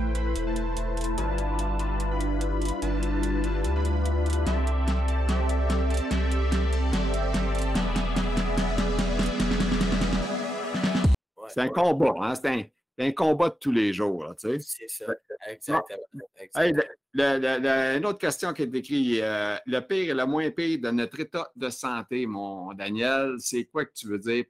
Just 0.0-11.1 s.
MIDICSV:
0, 0, Header, 1, 4, 480
1, 0, Start_track
1, 0, Tempo, 410959
1, 1376, Time_signature, 4, 2, 24, 8
1, 13019, End_track
2, 0, Start_track
2, 0, Title_t, "Analog polysynth"
2, 0, Program_c, 0, 90
2, 0, Note_on_c, 0, 57, 86
2, 0, Note_on_c, 0, 64, 80
2, 0, Note_on_c, 0, 71, 79
2, 0, Note_on_c, 0, 72, 81
2, 0, Note_on_c, 0, 79, 95
2, 150, Note_off_c, 0, 57, 0
2, 150, Note_off_c, 0, 64, 0
2, 150, Note_off_c, 0, 71, 0
2, 150, Note_off_c, 0, 72, 0
2, 150, Note_off_c, 0, 79, 0
2, 175, Note_on_c, 0, 57, 77
2, 175, Note_on_c, 0, 64, 72
2, 175, Note_on_c, 0, 71, 72
2, 175, Note_on_c, 0, 72, 73
2, 175, Note_on_c, 0, 83, 84
2, 516, Note_off_c, 0, 57, 0
2, 516, Note_off_c, 0, 64, 0
2, 516, Note_off_c, 0, 71, 0
2, 516, Note_off_c, 0, 72, 0
2, 516, Note_off_c, 0, 83, 0
2, 547, Note_on_c, 0, 57, 79
2, 547, Note_on_c, 0, 64, 71
2, 547, Note_on_c, 0, 71, 72
2, 547, Note_on_c, 0, 72, 72
2, 547, Note_on_c, 0, 81, 86
2, 1349, Note_off_c, 0, 57, 0
2, 1349, Note_off_c, 0, 71, 0
2, 1349, Note_off_c, 0, 72, 0
2, 1350, Note_off_c, 0, 64, 0
2, 1350, Note_off_c, 0, 81, 0
2, 1375, Note_on_c, 0, 55, 89
2, 1375, Note_on_c, 0, 62, 78
2, 1375, Note_on_c, 0, 64, 82
2, 1375, Note_on_c, 0, 65, 81
2, 1375, Note_on_c, 0, 71, 80
2, 1375, Note_on_c, 0, 81, 94
2, 2070, Note_off_c, 0, 55, 0
2, 2070, Note_off_c, 0, 62, 0
2, 2070, Note_off_c, 0, 64, 0
2, 2070, Note_off_c, 0, 65, 0
2, 2070, Note_off_c, 0, 71, 0
2, 2070, Note_off_c, 0, 81, 0
2, 2095, Note_on_c, 0, 55, 77
2, 2095, Note_on_c, 0, 62, 72
2, 2095, Note_on_c, 0, 64, 72
2, 2095, Note_on_c, 0, 65, 72
2, 2095, Note_on_c, 0, 71, 73
2, 2095, Note_on_c, 0, 81, 85
2, 2436, Note_off_c, 0, 55, 0
2, 2436, Note_off_c, 0, 62, 0
2, 2436, Note_off_c, 0, 64, 0
2, 2436, Note_off_c, 0, 65, 0
2, 2436, Note_off_c, 0, 71, 0
2, 2436, Note_off_c, 0, 81, 0
2, 2467, Note_on_c, 0, 55, 78
2, 2467, Note_on_c, 0, 62, 71
2, 2467, Note_on_c, 0, 64, 73
2, 2467, Note_on_c, 0, 65, 71
2, 2467, Note_on_c, 0, 71, 73
2, 2467, Note_on_c, 0, 83, 86
2, 3269, Note_off_c, 0, 62, 0
2, 3269, Note_off_c, 0, 64, 0
2, 3270, Note_off_c, 0, 55, 0
2, 3270, Note_off_c, 0, 65, 0
2, 3270, Note_off_c, 0, 71, 0
2, 3270, Note_off_c, 0, 83, 0
2, 3295, Note_on_c, 0, 55, 89
2, 3295, Note_on_c, 0, 62, 81
2, 3295, Note_on_c, 0, 64, 81
2, 3295, Note_on_c, 0, 65, 79
2, 3295, Note_on_c, 0, 71, 80
2, 3295, Note_on_c, 0, 81, 95
2, 3990, Note_off_c, 0, 55, 0
2, 3990, Note_off_c, 0, 62, 0
2, 3990, Note_off_c, 0, 64, 0
2, 3990, Note_off_c, 0, 65, 0
2, 3990, Note_off_c, 0, 71, 0
2, 3990, Note_off_c, 0, 81, 0
2, 4015, Note_on_c, 0, 55, 80
2, 4015, Note_on_c, 0, 64, 72
2, 4015, Note_on_c, 0, 65, 73
2, 4015, Note_on_c, 0, 71, 74
2, 4015, Note_on_c, 0, 81, 86
2, 4016, Note_on_c, 0, 62, 72
2, 4356, Note_off_c, 0, 55, 0
2, 4356, Note_off_c, 0, 64, 0
2, 4356, Note_off_c, 0, 65, 0
2, 4356, Note_off_c, 0, 71, 0
2, 4356, Note_off_c, 0, 81, 0
2, 4357, Note_off_c, 0, 62, 0
2, 4388, Note_on_c, 0, 55, 78
2, 4388, Note_on_c, 0, 62, 73
2, 4388, Note_on_c, 0, 64, 74
2, 4388, Note_on_c, 0, 65, 70
2, 4388, Note_on_c, 0, 71, 73
2, 4388, Note_on_c, 0, 83, 88
2, 5190, Note_off_c, 0, 55, 0
2, 5190, Note_off_c, 0, 62, 0
2, 5190, Note_off_c, 0, 64, 0
2, 5190, Note_off_c, 0, 65, 0
2, 5190, Note_off_c, 0, 71, 0
2, 5190, Note_off_c, 0, 83, 0
2, 5215, Note_on_c, 0, 60, 80
2, 5215, Note_on_c, 0, 67, 74
2, 5215, Note_on_c, 0, 69, 74
2, 5215, Note_on_c, 0, 74, 74
2, 5215, Note_on_c, 0, 76, 91
2, 5909, Note_off_c, 0, 60, 0
2, 5910, Note_off_c, 0, 67, 0
2, 5910, Note_off_c, 0, 69, 0
2, 5910, Note_off_c, 0, 74, 0
2, 5910, Note_off_c, 0, 76, 0
2, 5936, Note_on_c, 0, 60, 71
2, 5936, Note_on_c, 0, 67, 66
2, 5936, Note_on_c, 0, 69, 68
2, 5936, Note_on_c, 0, 74, 65
2, 5936, Note_on_c, 0, 81, 81
2, 6159, Note_off_c, 0, 60, 0
2, 6159, Note_off_c, 0, 67, 0
2, 6159, Note_off_c, 0, 69, 0
2, 6159, Note_off_c, 0, 74, 0
2, 6159, Note_off_c, 0, 81, 0
2, 6175, Note_on_c, 0, 60, 84
2, 6175, Note_on_c, 0, 67, 77
2, 6175, Note_on_c, 0, 69, 80
2, 6175, Note_on_c, 0, 74, 76
2, 6176, Note_on_c, 0, 76, 94
2, 6870, Note_off_c, 0, 60, 0
2, 6870, Note_off_c, 0, 67, 0
2, 6870, Note_off_c, 0, 69, 0
2, 6870, Note_off_c, 0, 74, 0
2, 6870, Note_off_c, 0, 76, 0
2, 6895, Note_on_c, 0, 67, 70
2, 6895, Note_on_c, 0, 69, 67
2, 6895, Note_on_c, 0, 74, 69
2, 6895, Note_on_c, 0, 81, 84
2, 6896, Note_on_c, 0, 60, 75
2, 7118, Note_off_c, 0, 60, 0
2, 7118, Note_off_c, 0, 67, 0
2, 7118, Note_off_c, 0, 69, 0
2, 7118, Note_off_c, 0, 74, 0
2, 7118, Note_off_c, 0, 81, 0
2, 7135, Note_on_c, 0, 60, 83
2, 7135, Note_on_c, 0, 67, 76
2, 7135, Note_on_c, 0, 69, 78
2, 7135, Note_on_c, 0, 74, 76
2, 7135, Note_on_c, 0, 76, 91
2, 7829, Note_off_c, 0, 60, 0
2, 7829, Note_off_c, 0, 67, 0
2, 7829, Note_off_c, 0, 74, 0
2, 7830, Note_off_c, 0, 69, 0
2, 7830, Note_off_c, 0, 76, 0
2, 7855, Note_on_c, 0, 67, 69
2, 7855, Note_on_c, 0, 69, 67
2, 7855, Note_on_c, 0, 74, 69
2, 7855, Note_on_c, 0, 81, 84
2, 7856, Note_on_c, 0, 60, 75
2, 8078, Note_off_c, 0, 67, 0
2, 8078, Note_off_c, 0, 69, 0
2, 8078, Note_off_c, 0, 74, 0
2, 8078, Note_off_c, 0, 81, 0
2, 8079, Note_off_c, 0, 60, 0
2, 8095, Note_on_c, 0, 60, 86
2, 8095, Note_on_c, 0, 67, 81
2, 8095, Note_on_c, 0, 69, 82
2, 8095, Note_on_c, 0, 74, 82
2, 8095, Note_on_c, 0, 76, 95
2, 8790, Note_off_c, 0, 60, 0
2, 8790, Note_off_c, 0, 67, 0
2, 8790, Note_off_c, 0, 69, 0
2, 8790, Note_off_c, 0, 74, 0
2, 8790, Note_off_c, 0, 76, 0
2, 8815, Note_on_c, 0, 60, 78
2, 8815, Note_on_c, 0, 67, 71
2, 8815, Note_on_c, 0, 69, 72
2, 8815, Note_on_c, 0, 74, 71
2, 8815, Note_on_c, 0, 81, 83
2, 9038, Note_off_c, 0, 60, 0
2, 9038, Note_off_c, 0, 67, 0
2, 9038, Note_off_c, 0, 69, 0
2, 9038, Note_off_c, 0, 74, 0
2, 9038, Note_off_c, 0, 81, 0
2, 9055, Note_on_c, 0, 59, 88
2, 9055, Note_on_c, 0, 68, 78
2, 9055, Note_on_c, 0, 74, 81
2, 9055, Note_on_c, 0, 76, 96
2, 9518, Note_off_c, 0, 59, 0
2, 9518, Note_off_c, 0, 68, 0
2, 9518, Note_off_c, 0, 74, 0
2, 9518, Note_off_c, 0, 76, 0
2, 9535, Note_on_c, 0, 68, 81
2, 9535, Note_on_c, 0, 74, 80
2, 9535, Note_on_c, 0, 76, 97
2, 9536, Note_on_c, 0, 59, 89
2, 9998, Note_off_c, 0, 68, 0
2, 9998, Note_off_c, 0, 74, 0
2, 9998, Note_off_c, 0, 76, 0
2, 9999, Note_off_c, 0, 59, 0
2, 10015, Note_on_c, 0, 59, 90
2, 10015, Note_on_c, 0, 68, 84
2, 10015, Note_on_c, 0, 74, 83
2, 10015, Note_on_c, 0, 76, 102
2, 10478, Note_off_c, 0, 59, 0
2, 10478, Note_off_c, 0, 68, 0
2, 10478, Note_off_c, 0, 74, 0
2, 10478, Note_off_c, 0, 76, 0
2, 10494, Note_on_c, 0, 74, 84
2, 10495, Note_on_c, 0, 59, 91
2, 10495, Note_on_c, 0, 68, 82
2, 10495, Note_on_c, 0, 76, 102
2, 10958, Note_off_c, 0, 59, 0
2, 10958, Note_off_c, 0, 68, 0
2, 10958, Note_off_c, 0, 74, 0
2, 10958, Note_off_c, 0, 76, 0
2, 10975, Note_on_c, 0, 74, 82
2, 10975, Note_on_c, 0, 76, 97
2, 10976, Note_on_c, 0, 59, 89
2, 10976, Note_on_c, 0, 68, 85
2, 11198, Note_off_c, 0, 74, 0
2, 11198, Note_off_c, 0, 76, 0
2, 11199, Note_off_c, 0, 59, 0
2, 11199, Note_off_c, 0, 68, 0
2, 11215, Note_on_c, 0, 74, 85
2, 11216, Note_on_c, 0, 59, 92
2, 11216, Note_on_c, 0, 68, 84
2, 11216, Note_on_c, 0, 76, 104
2, 11438, Note_off_c, 0, 74, 0
2, 11439, Note_off_c, 0, 59, 0
2, 11439, Note_off_c, 0, 68, 0
2, 11439, Note_off_c, 0, 76, 0
2, 11456, Note_on_c, 0, 59, 94
2, 11456, Note_on_c, 0, 68, 86
2, 11456, Note_on_c, 0, 74, 87
2, 11456, Note_on_c, 0, 76, 106
2, 11679, Note_off_c, 0, 59, 0
2, 11679, Note_off_c, 0, 68, 0
2, 11679, Note_off_c, 0, 74, 0
2, 11679, Note_off_c, 0, 76, 0
2, 11696, Note_on_c, 0, 59, 93
2, 11696, Note_on_c, 0, 68, 85
2, 11696, Note_on_c, 0, 74, 83
2, 11696, Note_on_c, 0, 76, 102
2, 11919, Note_off_c, 0, 59, 0
2, 11919, Note_off_c, 0, 68, 0
2, 11919, Note_off_c, 0, 74, 0
2, 11919, Note_off_c, 0, 76, 0
2, 11935, Note_on_c, 0, 59, 96
2, 11935, Note_on_c, 0, 68, 87
2, 11935, Note_on_c, 0, 74, 86
2, 11935, Note_on_c, 0, 76, 105
2, 12158, Note_off_c, 0, 59, 0
2, 12158, Note_off_c, 0, 68, 0
2, 12158, Note_off_c, 0, 74, 0
2, 12158, Note_off_c, 0, 76, 0
2, 12175, Note_on_c, 0, 68, 85
2, 12175, Note_on_c, 0, 74, 85
2, 12175, Note_on_c, 0, 76, 104
2, 12176, Note_on_c, 0, 59, 94
2, 12398, Note_off_c, 0, 68, 0
2, 12398, Note_off_c, 0, 74, 0
2, 12398, Note_off_c, 0, 76, 0
2, 12399, Note_off_c, 0, 59, 0
2, 12415, Note_on_c, 0, 59, 93
2, 12415, Note_on_c, 0, 68, 84
2, 12415, Note_on_c, 0, 74, 85
2, 12415, Note_on_c, 0, 76, 103
2, 12638, Note_off_c, 0, 59, 0
2, 12638, Note_off_c, 0, 68, 0
2, 12638, Note_off_c, 0, 74, 0
2, 12638, Note_off_c, 0, 76, 0
2, 12655, Note_on_c, 0, 59, 96
2, 12655, Note_on_c, 0, 68, 86
2, 12655, Note_on_c, 0, 74, 87
2, 12655, Note_on_c, 0, 76, 103
2, 12878, Note_off_c, 0, 59, 0
2, 12878, Note_off_c, 0, 68, 0
2, 12878, Note_off_c, 0, 74, 0
2, 12878, Note_off_c, 0, 76, 0
2, 12895, Note_on_c, 0, 57, 91
2, 12895, Note_on_c, 0, 64, 82
2, 12895, Note_on_c, 0, 71, 81
2, 12895, Note_on_c, 0, 72, 82
2, 12896, Note_on_c, 0, 79, 100
2, 13019, Note_off_c, 0, 57, 0
2, 13019, Note_off_c, 0, 64, 0
2, 13019, Note_off_c, 0, 71, 0
2, 13019, Note_off_c, 0, 72, 0
2, 13019, Note_off_c, 0, 79, 0
2, 13019, End_track
3, 0, Start_track
3, 0, Title_t, "Sub bass"
3, 0, Program_c, 1, 38
3, 0, Note_on_c, 1, 33, 99
3, 402, Note_off_c, 1, 33, 0
3, 416, Note_on_c, 1, 28, 90
3, 882, Note_off_c, 1, 28, 0
3, 895, Note_on_c, 1, 28, 100
3, 1362, Note_off_c, 1, 28, 0
3, 1376, Note_on_c, 1, 31, 97
3, 3171, Note_off_c, 1, 31, 0
3, 3295, Note_on_c, 1, 31, 102
3, 4255, Note_on_c, 1, 38, 94
3, 4273, Note_off_c, 1, 31, 0
3, 5202, Note_off_c, 1, 38, 0
3, 5216, Note_on_c, 1, 36, 100
3, 7011, Note_off_c, 1, 36, 0
3, 7137, Note_on_c, 1, 36, 102
3, 8082, Note_off_c, 1, 36, 0
3, 8096, Note_on_c, 1, 31, 93
3, 8562, Note_off_c, 1, 31, 0
3, 8576, Note_on_c, 1, 31, 102
3, 9042, Note_off_c, 1, 31, 0
3, 9056, Note_on_c, 1, 28, 103
3, 10851, Note_off_c, 1, 28, 0
3, 10977, Note_on_c, 1, 28, 102
3, 11922, Note_off_c, 1, 28, 0
3, 12896, Note_on_c, 1, 33, 100
3, 13019, Note_off_c, 1, 33, 0
3, 13019, End_track
4, 0, Start_track
4, 0, Title_t, "Drums"
4, 175, Note_on_c, 9, 42, 60
4, 292, Note_off_c, 9, 42, 0
4, 415, Note_on_c, 9, 42, 78
4, 532, Note_off_c, 9, 42, 0
4, 655, Note_on_c, 9, 42, 68
4, 772, Note_off_c, 9, 42, 0
4, 895, Note_on_c, 9, 42, 80
4, 1012, Note_off_c, 9, 42, 0
4, 1136, Note_on_c, 9, 42, 50
4, 1180, Note_off_c, 9, 42, 0
4, 1180, Note_on_c, 9, 42, 68
4, 1215, Note_off_c, 9, 42, 0
4, 1215, Note_on_c, 9, 42, 81
4, 1332, Note_off_c, 9, 42, 0
4, 1375, Note_on_c, 9, 42, 80
4, 1492, Note_off_c, 9, 42, 0
4, 1615, Note_on_c, 9, 42, 65
4, 1732, Note_off_c, 9, 42, 0
4, 1855, Note_on_c, 9, 42, 79
4, 1972, Note_off_c, 9, 42, 0
4, 2096, Note_on_c, 9, 42, 60
4, 2212, Note_off_c, 9, 42, 0
4, 2335, Note_on_c, 9, 42, 79
4, 2452, Note_off_c, 9, 42, 0
4, 2575, Note_on_c, 9, 42, 67
4, 2692, Note_off_c, 9, 42, 0
4, 2815, Note_on_c, 9, 42, 80
4, 2932, Note_off_c, 9, 42, 0
4, 3055, Note_on_c, 9, 42, 50
4, 3099, Note_off_c, 9, 42, 0
4, 3099, Note_on_c, 9, 42, 66
4, 3135, Note_off_c, 9, 42, 0
4, 3135, Note_on_c, 9, 42, 80
4, 3252, Note_off_c, 9, 42, 0
4, 3296, Note_on_c, 9, 42, 74
4, 3412, Note_off_c, 9, 42, 0
4, 3535, Note_on_c, 9, 42, 63
4, 3652, Note_off_c, 9, 42, 0
4, 3776, Note_on_c, 9, 42, 77
4, 3893, Note_off_c, 9, 42, 0
4, 4016, Note_on_c, 9, 42, 58
4, 4133, Note_off_c, 9, 42, 0
4, 4256, Note_on_c, 9, 42, 75
4, 4373, Note_off_c, 9, 42, 0
4, 4496, Note_on_c, 9, 42, 65
4, 4613, Note_off_c, 9, 42, 0
4, 4736, Note_on_c, 9, 42, 75
4, 4853, Note_off_c, 9, 42, 0
4, 4976, Note_on_c, 9, 42, 48
4, 5021, Note_off_c, 9, 42, 0
4, 5021, Note_on_c, 9, 42, 62
4, 5056, Note_off_c, 9, 42, 0
4, 5056, Note_on_c, 9, 42, 79
4, 5173, Note_off_c, 9, 42, 0
4, 5216, Note_on_c, 9, 38, 48
4, 5216, Note_on_c, 9, 42, 76
4, 5333, Note_off_c, 9, 38, 0
4, 5333, Note_off_c, 9, 42, 0
4, 5456, Note_on_c, 9, 42, 61
4, 5573, Note_off_c, 9, 42, 0
4, 5696, Note_on_c, 9, 38, 50
4, 5696, Note_on_c, 9, 42, 72
4, 5813, Note_off_c, 9, 38, 0
4, 5813, Note_off_c, 9, 42, 0
4, 5936, Note_on_c, 9, 42, 57
4, 6053, Note_off_c, 9, 42, 0
4, 6176, Note_on_c, 9, 38, 52
4, 6176, Note_on_c, 9, 42, 73
4, 6293, Note_off_c, 9, 38, 0
4, 6293, Note_off_c, 9, 42, 0
4, 6416, Note_on_c, 9, 42, 62
4, 6533, Note_off_c, 9, 42, 0
4, 6656, Note_on_c, 9, 38, 55
4, 6656, Note_on_c, 9, 42, 73
4, 6773, Note_off_c, 9, 38, 0
4, 6773, Note_off_c, 9, 42, 0
4, 6896, Note_on_c, 9, 42, 46
4, 6940, Note_off_c, 9, 42, 0
4, 6940, Note_on_c, 9, 42, 61
4, 6976, Note_off_c, 9, 42, 0
4, 6976, Note_on_c, 9, 42, 78
4, 7092, Note_off_c, 9, 42, 0
4, 7136, Note_on_c, 9, 38, 60
4, 7136, Note_on_c, 9, 42, 74
4, 7252, Note_off_c, 9, 38, 0
4, 7252, Note_off_c, 9, 42, 0
4, 7376, Note_on_c, 9, 42, 61
4, 7493, Note_off_c, 9, 42, 0
4, 7616, Note_on_c, 9, 38, 63
4, 7616, Note_on_c, 9, 42, 75
4, 7733, Note_off_c, 9, 38, 0
4, 7733, Note_off_c, 9, 42, 0
4, 7856, Note_on_c, 9, 42, 56
4, 7973, Note_off_c, 9, 42, 0
4, 8096, Note_on_c, 9, 38, 65
4, 8096, Note_on_c, 9, 42, 74
4, 8213, Note_off_c, 9, 38, 0
4, 8213, Note_off_c, 9, 42, 0
4, 8336, Note_on_c, 9, 42, 63
4, 8453, Note_off_c, 9, 42, 0
4, 8576, Note_on_c, 9, 38, 67
4, 8576, Note_on_c, 9, 42, 74
4, 8692, Note_off_c, 9, 38, 0
4, 8692, Note_off_c, 9, 42, 0
4, 8815, Note_on_c, 9, 42, 47
4, 8860, Note_off_c, 9, 42, 0
4, 8860, Note_on_c, 9, 42, 64
4, 8896, Note_off_c, 9, 42, 0
4, 8896, Note_on_c, 9, 42, 77
4, 9013, Note_off_c, 9, 42, 0
4, 9056, Note_on_c, 9, 38, 77
4, 9056, Note_on_c, 9, 42, 78
4, 9173, Note_off_c, 9, 38, 0
4, 9173, Note_off_c, 9, 42, 0
4, 9296, Note_on_c, 9, 38, 75
4, 9296, Note_on_c, 9, 42, 64
4, 9412, Note_off_c, 9, 38, 0
4, 9412, Note_off_c, 9, 42, 0
4, 9536, Note_on_c, 9, 38, 81
4, 9536, Note_on_c, 9, 42, 77
4, 9653, Note_off_c, 9, 38, 0
4, 9653, Note_off_c, 9, 42, 0
4, 9776, Note_on_c, 9, 38, 79
4, 9776, Note_on_c, 9, 42, 59
4, 9893, Note_off_c, 9, 38, 0
4, 9893, Note_off_c, 9, 42, 0
4, 10016, Note_on_c, 9, 38, 83
4, 10016, Note_on_c, 9, 42, 77
4, 10133, Note_off_c, 9, 38, 0
4, 10133, Note_off_c, 9, 42, 0
4, 10256, Note_on_c, 9, 38, 86
4, 10256, Note_on_c, 9, 42, 67
4, 10373, Note_off_c, 9, 38, 0
4, 10373, Note_off_c, 9, 42, 0
4, 10496, Note_on_c, 9, 38, 85
4, 10496, Note_on_c, 9, 42, 78
4, 10613, Note_off_c, 9, 38, 0
4, 10613, Note_off_c, 9, 42, 0
4, 10736, Note_on_c, 9, 38, 92
4, 10736, Note_on_c, 9, 42, 51
4, 10780, Note_off_c, 9, 42, 0
4, 10780, Note_on_c, 9, 42, 65
4, 10816, Note_off_c, 9, 42, 0
4, 10816, Note_on_c, 9, 42, 80
4, 10853, Note_off_c, 9, 38, 0
4, 10933, Note_off_c, 9, 42, 0
4, 10976, Note_on_c, 9, 38, 91
4, 10976, Note_on_c, 9, 42, 82
4, 11093, Note_off_c, 9, 38, 0
4, 11093, Note_off_c, 9, 42, 0
4, 11108, Note_on_c, 9, 38, 81
4, 11217, Note_off_c, 9, 38, 0
4, 11217, Note_on_c, 9, 38, 97
4, 11217, Note_on_c, 9, 42, 67
4, 11333, Note_off_c, 9, 38, 0
4, 11333, Note_off_c, 9, 42, 0
4, 11349, Note_on_c, 9, 38, 83
4, 11456, Note_off_c, 9, 38, 0
4, 11456, Note_on_c, 9, 38, 94
4, 11456, Note_on_c, 9, 42, 84
4, 11573, Note_off_c, 9, 38, 0
4, 11573, Note_off_c, 9, 42, 0
4, 11589, Note_on_c, 9, 38, 89
4, 11696, Note_off_c, 9, 38, 0
4, 11696, Note_on_c, 9, 38, 96
4, 11696, Note_on_c, 9, 42, 61
4, 11813, Note_off_c, 9, 38, 0
4, 11813, Note_off_c, 9, 42, 0
4, 11829, Note_on_c, 9, 38, 89
4, 11946, Note_off_c, 9, 38, 0
4, 12549, Note_on_c, 9, 38, 53
4, 12656, Note_off_c, 9, 38, 0
4, 12656, Note_on_c, 9, 38, 83
4, 12773, Note_off_c, 9, 38, 0
4, 12788, Note_on_c, 9, 38, 80
4, 12896, Note_on_c, 9, 36, 119
4, 12896, Note_on_c, 9, 42, 84
4, 12896, Note_on_c, 9, 49, 104
4, 12905, Note_off_c, 9, 38, 0
4, 13013, Note_off_c, 9, 36, 0
4, 13013, Note_off_c, 9, 42, 0
4, 13013, Note_off_c, 9, 49, 0
4, 13019, End_track
0, 0, End_of_file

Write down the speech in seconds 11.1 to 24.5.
C'est un combat, hein, c'est un combat de tous les jours. Tu sais. C'est ça, exactement. une autre question qui est décrite, euh, le pire et le moins pire de notre état de santé, mon Daniel, c'est quoi que tu veux dire?